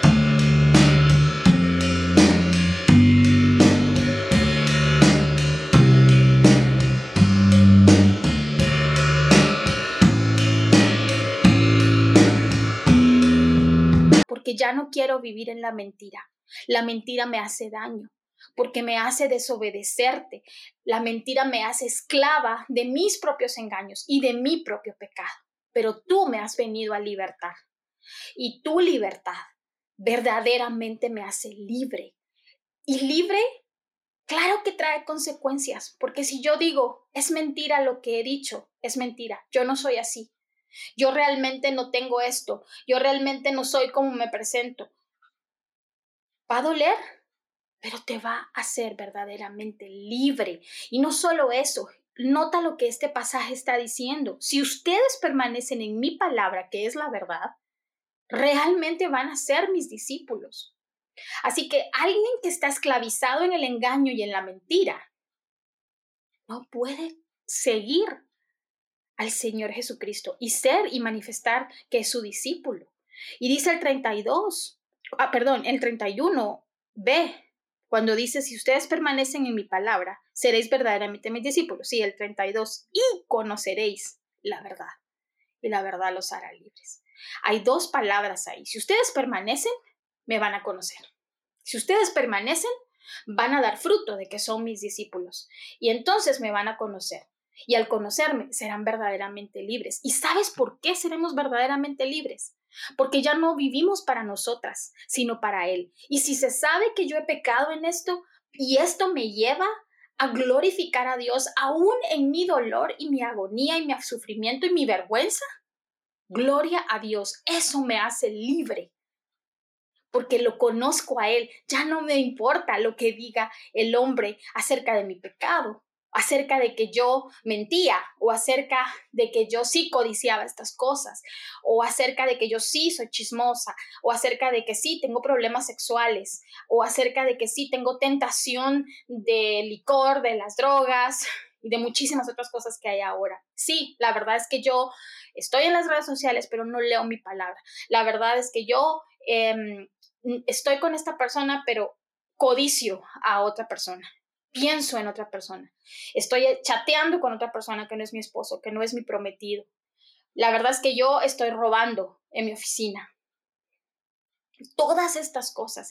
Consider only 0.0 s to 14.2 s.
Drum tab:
RD |x-x-x-x-x-x-x-x-|x-x-x-x-x-x-x-x-|x-x-x-x-x-x-x-x-|x-x-x-x-x-x-x-x-|
SD |----o-------o---|----o-------o---|----o-------o---|----o-------o---|
BD |o-----o-o-------|o-----o-o-------|o-----o-o-------|o-----o-o-------|

RD |x-x-x-x-x-x-----|
SD |----o----------o|
BD |o-----o-o---o-o-|